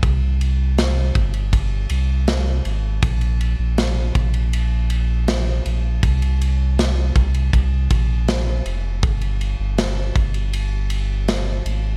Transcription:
<<
  \new Staff \with { instrumentName = "Sub bass" } { \clef bass \time 4/4 \key f \minor \tempo 4 = 80 c,4. g,,4 c,4 aes,,8 | bes,,8. bes,,8. bes,,2 bes,,8 | c,4. c,8 c,8 bes,,4 f,,8 | g,,8. g,,8. g,,2 aes,,8 | }
  \new DrumStaff \with { instrumentName = "Drums" } \drummode { \time 4/4 <bd cymr>8 cymr8 <cymr sn>8 <bd cymr>16 cymr16 <bd cymr>8 cymr8 <cymr sn>8 cymr8 | <bd cymr>16 cymr16 cymr8 <cymr sn>8 <bd cymr>16 cymr16 cymr8 cymr8 <cymr sn>8 cymr8 | <bd cymr>16 cymr16 cymr8 <cymr sn>8 <bd cymr>16 cymr16 <bd cymr>8 <bd cymr>8 <cymr sn>8 cymr8 | <bd cymr>16 cymr16 cymr8 <cymr sn>8 <bd cymr>16 cymr16 cymr8 cymr8 <cymr sn>8 cymr8 | }
>>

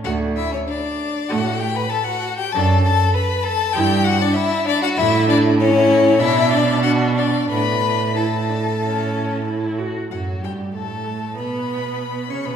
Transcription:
<<
  \new Staff \with { instrumentName = "Violin" } { \time 4/4 \key d \major \tempo 4 = 97 fis''8 e''16 cis''16 d''4 fis''8 g''16 b''16 a''16 fis''8 g''16 | a''8 a''8 b''8 a''8 g''8 fis''16 d''16 e''8 d''16 fis''16 | e''8 d''8 cis''4 e''8 d''8 fis''8 d''8 | b''4 a''2~ a''8 r8 |
fis''8 g''8 a''4 b''4. cis'''16 b''16 | }
  \new Staff \with { instrumentName = "Violin" } { \time 4/4 \key d \major fis'8 e'16 cis'16 d'4 fis'8 g'16 b'16 a'16 fis'8 g'16 | a'8 a'8 b'8 a'8 g'8 fis'16 d'16 e'8 d'16 fis'16 | e'8 d'8 cis'4 e'8 d'8 fis'8 d'8 | b'4 a'2~ a'8 r8 |
fis'8 g'8 a'4 b'4. cis''16 b'16 | }
  \new Staff \with { instrumentName = "Viola" } { \time 4/4 \key d \major a8 r4. a8 r4. | d'8 r4. e'8 r4. | e'4 e'4 d'4 d'4 | d'4 e'8 d'8 cis'4 e'8 fis'8 |
fis8 g8 a4 b4. cis'16 b16 | }
  \new Staff \with { instrumentName = "Cello" } { \clef bass \time 4/4 \key d \major d,4 r4 a,4 r4 | fis,4 r4 g,4 r4 | a,2 b,2 | a,2.~ a,8 r8 |
fis,8 g,8 a,4 b,4. cis16 b,16 | }
>>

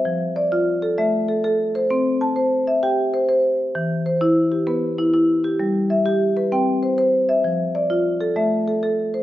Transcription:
\new Staff \with { instrumentName = "Marimba" } { \time 12/8 \key c \major \tempo 4. = 130 << { e''8 r8 d''4. a'8 e''4 a'4. c''8~ | c''8 r8 a''4. e''8 g''4 c''4. r8 | r4 c''4. g'8 b'4 e'4. g'8~ | g'8 r8 e''4. b'8 g''4 c''4. e''8~ |
e''8 r8 d''4. a'8 e''4 a'4. c''8 | } \\ { f4 r8 f'4 r8 a4 r8 a'4 r8 | c'4 r8 c''4 r8 g'4 r8 c''4 r8 | e4 r8 e'4 r8 b4 r8 e'4 r8 | g4 r8 g'4 r8 c'4 r8 c''4 r8 |
f4 r8 f'4 r8 a4 r8 a'4 r8 | } >> }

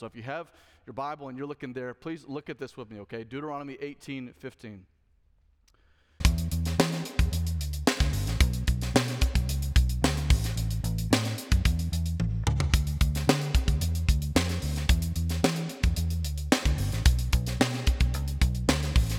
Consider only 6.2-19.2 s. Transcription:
<<
  \new Staff \with { instrumentName = "Fingered electric bass" } { \clef bass \time 4/4 \key e \dorian \tempo 4 = 111 e,8 e,8 e8 r16 e,16 e,8 d,8 r16 d,16 g,,16 a,,16 | b,,8 b,,8 b,8 r16 b,,16 cis,8 b,,8 d,8 a,,8 | a,,8 a,,8 a,8 r16 fis,16 e,8 e,8 a,,8 cis,8 | d,8 d,8 d8 r16 d,16 e,8 d,8 f,8 d,8 |
e,8 e,8 e8 r16 e,16 e,8 d,8 r16 d,16 g,,16 a,,16 | b,,8 b,,8 b,8 r16 b,,16 cis,8 b,,8 d,8 a,,8 | }
  \new DrumStaff \with { instrumentName = "Drums" } \drummode { \time 4/4 <hh bd>16 hh16 hh16 <hh sn>16 sn16 <hh sn>16 hh16 <hh bd>16 hh16 hh16 hh16 hh16 sn16 <hh bd sn>16 hho16 <hh sn>16 | <hh bd>16 hh16 <hh bd>16 <hh sn>16 sn16 <hh sn>16 <hh bd>16 <hh bd>16 hh16 hh16 <hh bd>16 hh16 sn16 hh16 <hho bd>16 <hh sn>16 | hh16 hh16 hh16 hh16 sn16 <hh sn>16 hh16 <hh bd>16 <hh bd>16 hh16 hh16 hh16 tommh8 toml16 tomfh16 | <hh bd>16 hh16 <hh bd>16 <hh sn>16 sn16 hh16 <hh bd>16 <hh bd>16 hh16 hh16 <hh bd>16 hh16 sn16 <hh sn>16 hho16 <hh sn>16 |
<hh bd>16 hh16 hh16 <hh sn>16 sn16 hh16 hh16 <hh bd>16 hh16 hh16 hh16 hh16 sn16 <hh bd>16 hho16 <hh sn>16 | <hh bd>16 hh16 <hh bd>16 <hh sn>16 sn16 <hh sn>16 <hh bd>16 <hh bd>16 hh16 hh16 <hh bd>16 hh16 sn16 <hh sn>16 <hho bd>16 <hh sn>16 | }
>>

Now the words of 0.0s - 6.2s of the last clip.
So if you have your Bible and you're looking there, please look at this with me, okay? Deuteronomy 18 15